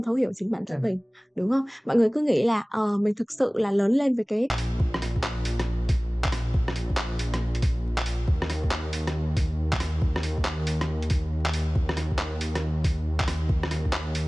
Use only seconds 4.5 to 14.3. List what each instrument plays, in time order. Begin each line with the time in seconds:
Already playing: detuned saw bass A#1
4.50 clap
4.58 open hi-hat
4.80 kick
4.94 cross-stick
5.02 cross-stick, open hi-hat
5.16 kick
5.23 clap
5.45 open hi-hat
5.59 cross-stick, closed hi-hat
5.89 kick, open hi-hat
6.24 kick, clap
6.32 cross-stick, open hi-hat
6.54 kick
6.68 cross-stick
6.76 open hi-hat
6.90 kick
6.97 clap
7.19 open hi-hat
7.34 cross-stick, closed hi-hat
7.55 closed hi-hat
7.62 kick, open hi-hat
7.98 clap
8.06 open hi-hat
8.27 detuned saw bass D#2, kick
8.42 cross-stick
8.50 cross-stick, open hi-hat
8.64 kick
8.71 clap
8.93 open hi-hat
9.07 cross-stick, closed hi-hat
9.36 kick, open hi-hat
9.72 kick, clap
9.80 cross-stick, open hi-hat
10.02 kick
10.16 cross-stick
10.23 open hi-hat
10.38 kick
10.45 clap
10.67 open hi-hat
10.81 cross-stick, closed hi-hat
11.02 closed hi-hat
11.10 kick, open hi-hat
11.46 clap
11.54 open hi-hat
11.75 kick
11.89 cross-stick
11.97 cross-stick, open hi-hat
12.11 kick
12.19 clap
12.41 open hi-hat
12.55 cross-stick, closed hi-hat
12.84 kick, open hi-hat
13.20 kick, clap
13.28 cross-stick, open hi-hat
13.49 kick
13.63 cross-stick
13.71 cross-stick, open hi-hat
13.85 kick
13.93 clap
14.15 open hi-hat